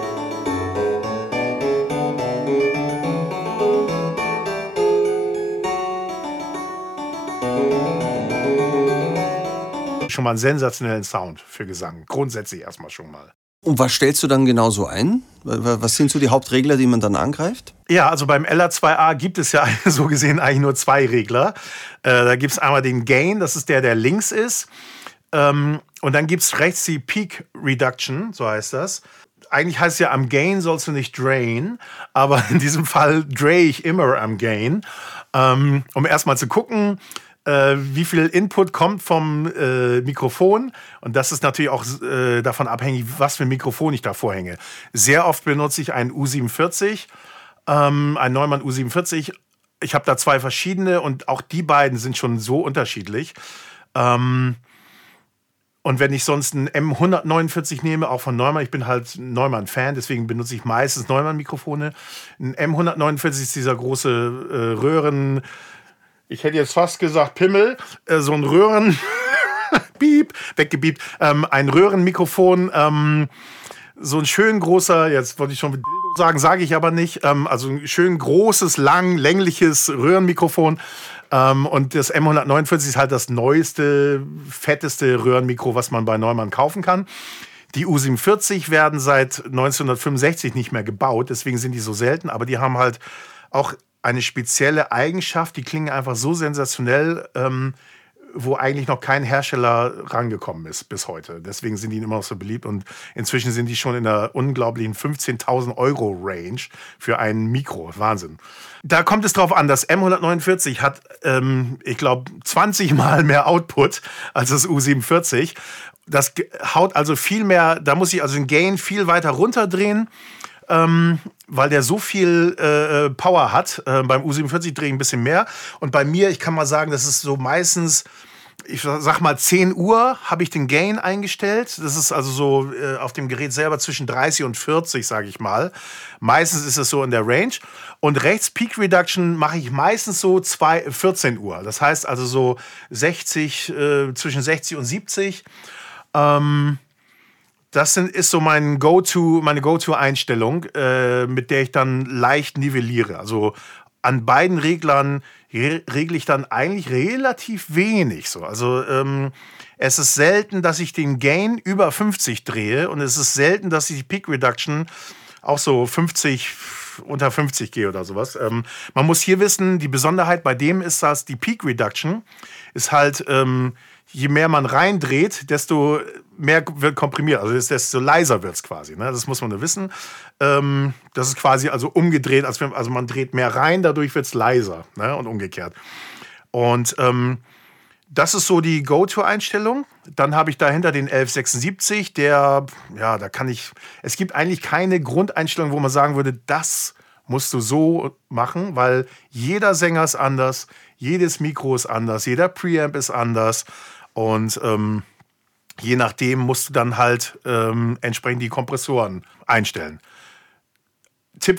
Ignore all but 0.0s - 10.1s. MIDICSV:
0, 0, Header, 1, 2, 480
1, 0, Start_track
1, 0, Tempo, 573066
1, 382, Time_signature, 6, 3, 24, 8
1, 3735, Tempo, 591716
1, 6135, Tempo, 575816
1, 8361, End_track
2, 0, Start_track
2, 0, Title_t, "Harpsichord"
2, 0, Program_c, 0, 6
2, 0, Note_on_c, 0, 45, 76
2, 0, Note_on_c, 0, 73, 68
2, 24, Note_on_c, 0, 64, 63
2, 138, Note_off_c, 0, 64, 0
2, 142, Note_on_c, 0, 62, 66
2, 259, Note_off_c, 0, 62, 0
2, 261, Note_on_c, 0, 64, 64
2, 360, Note_off_c, 0, 45, 0
2, 361, Note_off_c, 0, 73, 0
2, 379, Note_off_c, 0, 64, 0
2, 383, Note_on_c, 0, 42, 58
2, 384, Note_on_c, 0, 66, 62
2, 385, Note_on_c, 0, 69, 71
2, 533, Note_off_c, 0, 42, 0
2, 535, Note_off_c, 0, 69, 0
2, 631, Note_on_c, 0, 44, 57
2, 633, Note_on_c, 0, 71, 63
2, 779, Note_off_c, 0, 44, 0
2, 780, Note_off_c, 0, 71, 0
2, 866, Note_on_c, 0, 73, 65
2, 867, Note_on_c, 0, 45, 57
2, 1017, Note_off_c, 0, 45, 0
2, 1017, Note_off_c, 0, 73, 0
2, 1089, Note_off_c, 0, 66, 0
2, 1106, Note_on_c, 0, 74, 66
2, 1108, Note_on_c, 0, 47, 62
2, 1108, Note_on_c, 0, 62, 61
2, 1257, Note_off_c, 0, 74, 0
2, 1258, Note_off_c, 0, 47, 0
2, 1258, Note_off_c, 0, 62, 0
2, 1347, Note_on_c, 0, 76, 67
2, 1348, Note_on_c, 0, 49, 58
2, 1349, Note_on_c, 0, 61, 61
2, 1497, Note_off_c, 0, 49, 0
2, 1497, Note_off_c, 0, 76, 0
2, 1498, Note_off_c, 0, 61, 0
2, 1591, Note_on_c, 0, 50, 66
2, 1591, Note_on_c, 0, 78, 76
2, 1592, Note_on_c, 0, 59, 64
2, 1739, Note_off_c, 0, 50, 0
2, 1739, Note_off_c, 0, 59, 0
2, 1739, Note_off_c, 0, 78, 0
2, 1828, Note_on_c, 0, 62, 67
2, 1829, Note_on_c, 0, 47, 78
2, 1831, Note_on_c, 0, 76, 67
2, 1977, Note_off_c, 0, 47, 0
2, 2068, Note_on_c, 0, 49, 78
2, 2175, Note_off_c, 0, 76, 0
2, 2179, Note_on_c, 0, 74, 67
2, 2214, Note_off_c, 0, 49, 0
2, 2296, Note_off_c, 0, 74, 0
2, 2298, Note_on_c, 0, 50, 73
2, 2298, Note_on_c, 0, 76, 64
2, 2415, Note_off_c, 0, 76, 0
2, 2422, Note_on_c, 0, 78, 65
2, 2446, Note_off_c, 0, 50, 0
2, 2518, Note_off_c, 0, 62, 0
2, 2540, Note_on_c, 0, 52, 77
2, 2540, Note_on_c, 0, 61, 67
2, 2687, Note_off_c, 0, 52, 0
2, 2773, Note_on_c, 0, 54, 73
2, 2885, Note_off_c, 0, 61, 0
2, 2896, Note_on_c, 0, 57, 65
2, 2921, Note_off_c, 0, 54, 0
2, 3008, Note_on_c, 0, 59, 73
2, 3011, Note_off_c, 0, 57, 0
2, 3011, Note_on_c, 0, 56, 85
2, 3126, Note_off_c, 0, 59, 0
2, 3127, Note_on_c, 0, 61, 68
2, 3160, Note_off_c, 0, 56, 0
2, 3227, Note_off_c, 0, 78, 0
2, 3245, Note_off_c, 0, 61, 0
2, 3251, Note_on_c, 0, 52, 72
2, 3253, Note_on_c, 0, 73, 82
2, 3254, Note_on_c, 0, 64, 68
2, 3400, Note_off_c, 0, 52, 0
2, 3402, Note_off_c, 0, 64, 0
2, 3402, Note_off_c, 0, 73, 0
2, 3495, Note_on_c, 0, 57, 74
2, 3496, Note_on_c, 0, 66, 66
2, 3497, Note_on_c, 0, 74, 74
2, 3645, Note_off_c, 0, 57, 0
2, 3645, Note_off_c, 0, 66, 0
2, 3646, Note_off_c, 0, 74, 0
2, 3734, Note_on_c, 0, 67, 64
2, 3735, Note_on_c, 0, 76, 74
2, 3737, Note_on_c, 0, 55, 64
2, 3881, Note_off_c, 0, 67, 0
2, 3882, Note_off_c, 0, 76, 0
2, 3883, Note_off_c, 0, 55, 0
2, 3980, Note_on_c, 0, 53, 69
2, 3981, Note_on_c, 0, 77, 72
2, 3982, Note_on_c, 0, 68, 64
2, 4126, Note_off_c, 0, 77, 0
2, 4215, Note_on_c, 0, 78, 67
2, 4364, Note_off_c, 0, 78, 0
2, 4454, Note_on_c, 0, 80, 72
2, 4604, Note_off_c, 0, 80, 0
2, 4677, Note_off_c, 0, 53, 0
2, 4678, Note_off_c, 0, 68, 0
2, 4692, Note_on_c, 0, 54, 59
2, 4692, Note_on_c, 0, 66, 56
2, 4693, Note_on_c, 0, 82, 58
2, 5044, Note_off_c, 0, 66, 0
2, 5058, Note_on_c, 0, 64, 52
2, 5174, Note_off_c, 0, 64, 0
2, 5178, Note_on_c, 0, 62, 53
2, 5294, Note_off_c, 0, 62, 0
2, 5308, Note_on_c, 0, 64, 51
2, 5419, Note_off_c, 0, 64, 0
2, 5426, Note_on_c, 0, 66, 55
2, 5770, Note_off_c, 0, 66, 0
2, 5777, Note_on_c, 0, 62, 50
2, 5863, Note_off_c, 0, 54, 0
2, 5863, Note_off_c, 0, 82, 0
2, 5893, Note_off_c, 0, 62, 0
2, 5903, Note_on_c, 0, 64, 54
2, 6016, Note_off_c, 0, 64, 0
2, 6021, Note_on_c, 0, 66, 52
2, 6133, Note_off_c, 0, 66, 0
2, 6136, Note_on_c, 0, 59, 73
2, 6136, Note_on_c, 0, 78, 64
2, 6139, Note_on_c, 0, 47, 60
2, 6254, Note_off_c, 0, 47, 0
2, 6256, Note_on_c, 0, 49, 62
2, 6286, Note_off_c, 0, 59, 0
2, 6286, Note_off_c, 0, 78, 0
2, 6373, Note_off_c, 0, 49, 0
2, 6380, Note_on_c, 0, 50, 64
2, 6380, Note_on_c, 0, 61, 72
2, 6381, Note_on_c, 0, 76, 63
2, 6496, Note_off_c, 0, 50, 0
2, 6502, Note_on_c, 0, 52, 62
2, 6529, Note_off_c, 0, 61, 0
2, 6530, Note_off_c, 0, 76, 0
2, 6617, Note_off_c, 0, 52, 0
2, 6625, Note_on_c, 0, 62, 70
2, 6625, Note_on_c, 0, 78, 63
2, 6626, Note_on_c, 0, 47, 59
2, 6739, Note_off_c, 0, 47, 0
2, 6749, Note_on_c, 0, 45, 61
2, 6773, Note_off_c, 0, 62, 0
2, 6773, Note_off_c, 0, 78, 0
2, 6861, Note_off_c, 0, 45, 0
2, 6870, Note_on_c, 0, 47, 60
2, 6870, Note_on_c, 0, 64, 76
2, 6871, Note_on_c, 0, 79, 64
2, 6982, Note_off_c, 0, 47, 0
2, 6986, Note_on_c, 0, 49, 64
2, 7016, Note_off_c, 0, 64, 0
2, 7100, Note_off_c, 0, 49, 0
2, 7106, Note_on_c, 0, 50, 61
2, 7107, Note_on_c, 0, 66, 67
2, 7220, Note_off_c, 0, 50, 0
2, 7227, Note_on_c, 0, 49, 60
2, 7254, Note_off_c, 0, 66, 0
2, 7340, Note_off_c, 0, 49, 0
2, 7347, Note_on_c, 0, 67, 84
2, 7351, Note_on_c, 0, 50, 65
2, 7460, Note_on_c, 0, 52, 64
2, 7462, Note_off_c, 0, 50, 0
2, 7493, Note_off_c, 0, 67, 0
2, 7563, Note_off_c, 0, 79, 0
2, 7576, Note_off_c, 0, 52, 0
2, 7584, Note_on_c, 0, 66, 84
2, 7585, Note_on_c, 0, 73, 63
2, 7588, Note_on_c, 0, 54, 71
2, 7730, Note_off_c, 0, 66, 0
2, 7826, Note_on_c, 0, 64, 82
2, 7971, Note_off_c, 0, 64, 0
2, 8065, Note_on_c, 0, 62, 75
2, 8176, Note_off_c, 0, 62, 0
2, 8176, Note_on_c, 0, 61, 77
2, 8276, Note_off_c, 0, 73, 0
2, 8278, Note_off_c, 0, 54, 0
2, 8291, Note_off_c, 0, 61, 0
2, 8294, Note_on_c, 0, 50, 71
2, 8296, Note_on_c, 0, 59, 80
2, 8296, Note_on_c, 0, 74, 66
2, 8361, Note_off_c, 0, 50, 0
2, 8361, Note_off_c, 0, 59, 0
2, 8361, Note_off_c, 0, 74, 0
2, 8361, End_track
0, 0, End_of_file